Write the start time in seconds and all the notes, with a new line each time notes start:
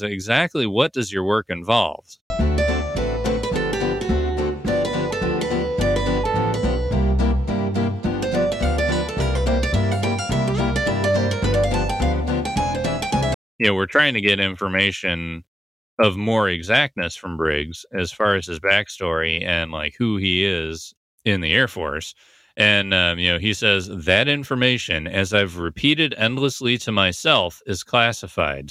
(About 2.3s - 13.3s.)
2.39 D2 D3 A3 C4 F#4 A4
2.58 D5
2.68 D3 A3 C4 F#4 A4
2.95 A1 D3 A3 C4 F#4 A4 B4
3.25 D3 A3 C4 F#4 A4 B4
3.43 B4
3.51 G1 D3 F3 B3 D4 G4
3.56 A4
3.73 G4
3.81 D3 F3 B3 D4 G4
4.01 F#4
4.09 D2 D3 A3 C4 F#4 A4
4.38 D3 A3 C4 F#4 A4
4.64 G1 D3 F3 B3 D4 G4 D5
4.85 B4
4.93 D3 F3 B3 D4 G4
5.12 A4
5.21 D2 D3 F3 B3 D4 G4
5.41 B4
5.50 D3 F3 B3 D4 G4
5.77 G1 D3 F3 B3 D4 G4 D5
5.96 B4
6.06 D3 F3 B3 D4 G4
6.25 A4
6.34 A1 D3 F3 B3 D4 G4
6.54 B4
6.63 B1 D3 F3 B3 D4 G4
6.91 C2 C3 G3 A#3 E4 G4
7.19 C3 G3 A#3 E4 G4
7.47 G2 C3 G3 A#3 E4 G4
7.74 C3 G3 A#3 E4 G4
8.03 G1 D3 F3 B3 D4 G4
8.22 C5
8.31 D3 F3 B3 D4 G4 D5
8.52 E5
8.60 D2 D3 F3 B3 D4 G4 F5
8.78 D5
8.87 D3 F3 B3 D4 G4
8.92 B4
9.09 A4
9.17 C2 C3 G3 A#3 E4 G4 A#4
9.35 B4
9.46 C3 G3 A#3 E4 G4 C5
9.63 D5
9.73 G2 C3 G3 A#3 E4 G4 E5
9.91 F5
10.03 C3 G3 A#3 E4 G4 G5
10.18 F5
10.29 C2 C3 G3 A#3 E4 G4 E5
10.48 G4
10.58 C3 G3 A#3 E4 G4 A#4
10.76 D5
10.86 G2 C3 G3 A#3 E4 G4 E5
11.04 D5
11.14 C3 G3 A#3 E4 G4 C5
11.31 A#4
11.42 G1 D3 F3 B3 D4 G4 B4
11.54 D5
11.63 F5
11.71 D3 F3 B3 D4 G4 A5
11.89 G5
11.99 D2 D3 F3 B3 D4 G4 F5
12.27 D3 F3 B3 D4 G4
12.45 G5
12.55 E1 E3 C4 D4 G#4 D5 G#5
12.75 C5
12.84 E3 C4 D4 G#4 D5 E5
13.02 G5
13.12 C2 E3 C4 D4 G#4 D5 G#5
13.22 E5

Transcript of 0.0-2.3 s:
exactly what does your work involve?